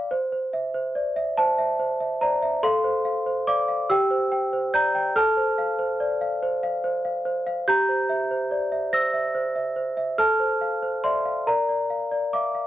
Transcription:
celesta
Already playing: D5 E5 F5 B5 D6
0.11 C5
0.32 C5
0.53 E5
0.74 C5
0.95 D5
1.16 E5
1.38 C5 A5
1.58 E5
1.79 C5
2.00 E5
2.21 C5 D5 A#5
2.42 E5
2.63 A4 F5 C6
2.84 C5
3.05 F5
3.26 C5
3.47 D5 F5 D6
3.68 F5
3.90 G4 G5 E6
4.11 C5
4.32 G5
4.53 C5
4.74 D5 A#5 G6
4.95 G5
5.16 A4 A5 F6
5.37 C5
5.58 F5
5.79 C5
6.00 D5
6.21 F5
6.43 C5
6.63 F5
6.84 C5
7.05 F5
7.25 C5
7.47 F5
7.68 G4 A#5 G6
7.89 C5
8.09 E5
8.31 C5
8.51 D5
8.72 E5
8.93 C5 E6 A#6
9.14 E5
9.35 C5
9.56 E5
9.76 C5
9.97 E5
10.18 A4 A5 F6
10.40 C5
10.61 F5
10.83 C5
11.04 D5 E5 C6
11.25 F5
11.47 A#4 D5 A#5
11.69 D5
11.90 F5
12.12 D5
12.33 E5 F5 D6
12.55 F5

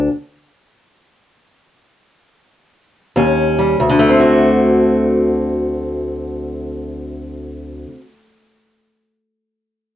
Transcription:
steel-string acoustic guitar
3.16 D#2 C#4
3.59 G3
3.80 D2
3.90 D3
3.99 A3
4.09 C4
4.20 F#4

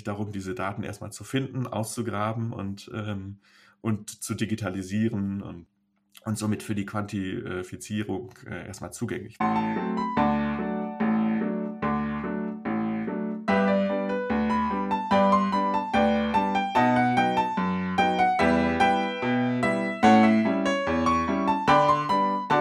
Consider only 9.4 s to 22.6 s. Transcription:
grand piano
Already playing: A1 A2 F#5 A5 C6
9.56 A5
9.76 F#3 A3 C4
9.97 B5
10.17 D2 D3 D5 F#5 A5
10.59 F#3 A3 D4
11.00 A1 A2
11.41 F#3 A3 D4
11.82 D2 D3
12.24 F#3 A3 D4
12.65 A1 A2
13.07 F#3 A3 D4
13.48 G2 B3 G4 B4 E5
13.68 D5
13.89 G3 B3 D4
14.09 B4
14.30 D2
14.50 B5
14.70 G3 B3 D4
14.91 A5
15.11 G2 B3 D5 G5 B5
15.32 C6
15.52 G3 B3 D4 B5
15.74 A5
15.94 D2 B4 D5 G5
16.34 G3 B3 D4 A5
16.55 G5
16.75 B2 D#4 D#5 F#5 A5
16.96 F#5
17.17 F#3 B3 D#4 G5
17.37 A5
17.57 F#2
17.98 F#3 B3 D#4 G5
18.19 F#5
18.39 E2 G3 G4 B4 E5
18.80 G3 B3 E4 B4 E5 G5
19.22 B2
19.63 G3 B3 E4 E5
20.03 A2 C#4 A4 C#5 F#5
20.23 E5
20.45 G3 C#4 E4
20.66 C#5
20.87 E2
21.06 C#6
21.27 G3 C#4 E4
21.48 A5
21.68 D3 D5 G5 B5
21.89 C6
22.09 G3 B3 D4 B5
22.50 D3 F#4 D5 F#5 A5

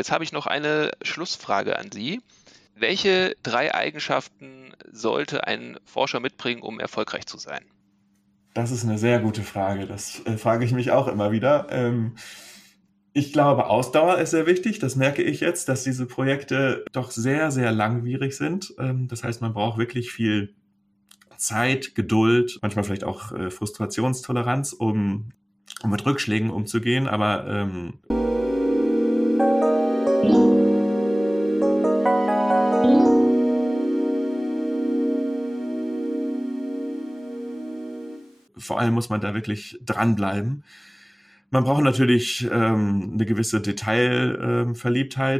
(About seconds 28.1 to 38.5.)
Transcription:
fm electric piano
Already playing: A#3 C#4 D#4 F#4 G4 A#4 B4
29.40 C#5 G5
29.62 A#4 D#5
30.07 G4 C#5
30.23 G#3 A#3
30.29 B3 D#4 F#4
30.34 A#4
31.62 G#4 C#5
31.84 A#4 D#5
32.05 C#5 F#5 B5
32.28 D#5 G#5
32.50 C#5 F#5
32.72 A#4 D#5
32.84 B3
32.89 C#4
32.94 D#4
33.00 F#4
33.05 A#4

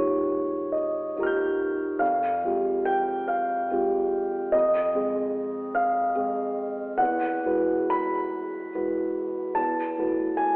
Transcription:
grand piano
Already playing: G#2 D#3 A#3 F4 G4 C#5
0.72 D#5
1.16 D#3 A#3 F4 G4 D#5 A#5
1.23 F6 G6
1.99 F2 F5
2.44 G#3 C4 F4 G4
2.85 G5
3.28 F5
3.71 G#3 C4 F4 G4
4.52 F2 D#5
4.95 G#3 C4 G#4
5.75 F5
6.15 G#3 C4 G#4
6.98 E2 F#5
7.45 G#3 E4 F#4 B4
7.90 B5
8.74 G#3 E4 F#4 B4
9.55 E2 A5
9.98 A3 E4 F#4 B4
10.37 G#5

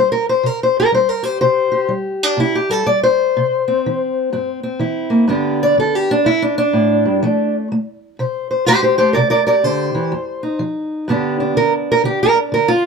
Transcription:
steel-string acoustic guitar
Already playing: G3 C5
0.12 A#4
0.29 C5
0.43 C3 A#4
0.63 C5
0.80 A#4
0.92 G3 C5
1.09 A#4
1.23 G4 C5
1.41 C3 C5
1.72 G4
1.88 G3
2.23 D4
2.37 C3 E4
2.55 G4
2.69 G3 A4
2.86 G3 D5
3.03 C5
3.37 C3
3.68 C4
3.86 E3
4.33 G2 C4
4.63 C4
4.79 E3 E4
5.10 A#3
5.28 G2 D3 B3 D4 G4
5.63 D5
5.78 D3 A4
5.95 G4
6.11 D4
6.25 G2 E4
6.42 D4
6.58 D4
6.73 A2
7.05 G2
7.23 F3 A3
7.72 A3
8.19 C3 C5
8.51 C5
8.66 A3 G4 C5
8.83 G4 C5
8.98 A3 G4 C5
9.13 C3 A#4 D5
9.30 A#4 D5
9.47 G4 A#4 D5
9.64 D3 C5
9.95 E3
10.12 F2
10.43 D#4
10.59 F3
11.08 G2 D3 B3 D4 G4
11.40 D4
11.57 D3 A#4
11.92 A#4
12.04 D3 G4
12.23 A#4
12.33 D4
12.52 D3 A#4
12.68 F4

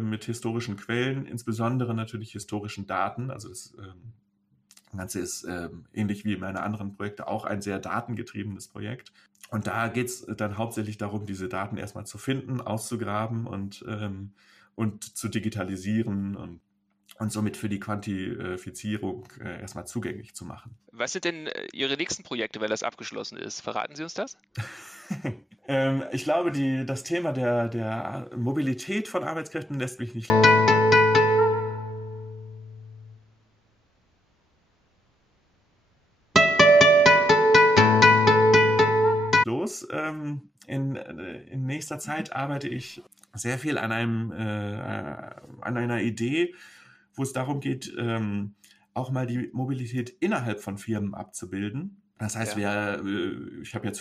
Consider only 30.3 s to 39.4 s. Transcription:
guzheng
Already playing: A2 E3 E4 A4 B4 D5 E5
30.43 B4
30.68 A4
30.92 B4
31.15 A4
36.36 E5
36.59 D5
36.81 D5
37.06 B4
37.29 A4
37.54 B4
37.77 A2 A4
38.02 B4
38.27 A4
38.53 B4
38.79 A4
39.33 B4

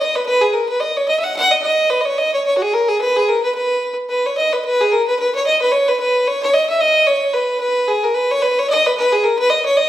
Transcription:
fiddle
0.00 D#5
0.15 B4
0.26 B4
0.41 G#4
0.53 A#4
0.69 B4
0.80 D#5
0.97 C#5
1.08 D#5
1.19 E5
1.24 F#5
1.36 F#5
1.51 D#5
1.62 D#5
1.90 B4
2.01 D#5
2.05 C#5
2.18 D#5
2.34 C#5
2.46 C#5
2.57 F#4
2.62 G#4
2.73 A#4
2.88 G#4
3.01 B4
3.16 G#4
3.28 A#4
3.44 B4
3.54 B4
4.09 B4
4.26 C#5
4.37 D#5
4.53 B4
4.65 B4
4.81 G#4
4.92 A#4
5.08 B4
5.19 B4
5.35 C#5
5.46 D#5
5.61 B4
5.72 C#5
5.88 B4
6.00 B4
6.27 C#5
6.43 C#5
6.53 D#5
6.70 E5
6.81 D#5
7.07 C#5
7.33 B4
7.60 B4
7.88 G#4
8.03 A#4
8.14 B4
8.31 C#5
8.42 B4
8.59 C#5
8.70 D#5
8.86 B4
8.97 B4
9.13 G#4
9.24 A#4
9.39 B4
9.50 D#5
9.65 C#5
9.77 D#5

